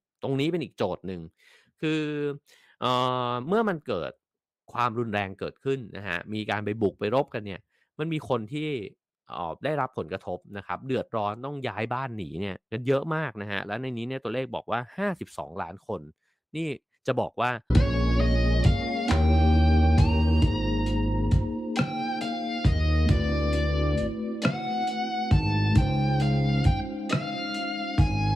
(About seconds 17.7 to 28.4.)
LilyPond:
<<
  \new Staff \with { instrumentName = "Lead electric guitar" } { \time 6/8 \key aes \major \tempo 4. = 45 des''8 ees''8 f''8 g''4 bes''8~ | bes''4. g''8 f''8 ees''8 | d''4 r8 fis''4 a''8 | g''8 f''8 g''8 f''4 aes''8 | }
  \new Staff \with { instrumentName = "Tine electric piano" } { \time 6/8 \key aes \major <bes c' des' f' aes' des''>4. <bes ees' fes' g' des''>4. | <bes ees' f' aes' c''>2. | <a c' e' fis' b'>2. | <aes des' ees' f' c''>2. | }
  \new Staff \with { instrumentName = "Tonewheel organ" } { \time 6/8 \key aes \major <aes bes des'>4. <ees fes des' g'>4. | r2. | r2. | r2. | }
  \new Staff \with { instrumentName = "Analog synth bass" } { \clef bass \time 6/8 \key aes \major bes,,4 ees,8 ees,4 ees,8 | aes,,4 ees,8 r4 ees,8 | d,4 aes,,8 r4 aes,,8 | des,4 aes,,8 r4 aes,,8 | }
  \new DrumStaff \with { instrumentName = "Drums" } \drummode { \time 6/8 <hh bd>4 <hh bd>8 <hc hh>4 <hh bd>8 | <hh bd>8 hh8 <hh bd>8 <hh ss>8 hh8 <hh bd>8 | <hh bd>8 hh8 hh8 <hh ss>8 hh8 <hh bd>8 | <hh bd>8 hh8 <hh bd>8 <hh ss>8 hh8 <hh bd>8 | }
>>